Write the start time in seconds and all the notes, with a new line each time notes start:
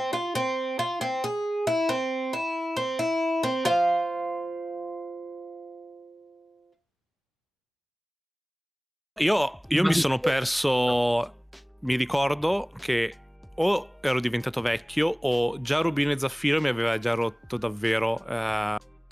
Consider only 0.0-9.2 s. Already playing: C4
0.13 F4
0.35 C4
0.79 F4
1.01 C4
1.24 G#4
1.67 E4
1.89 C4
2.33 E4
2.77 C4
2.99 E4
3.43 C4
3.65 F4 C5 F5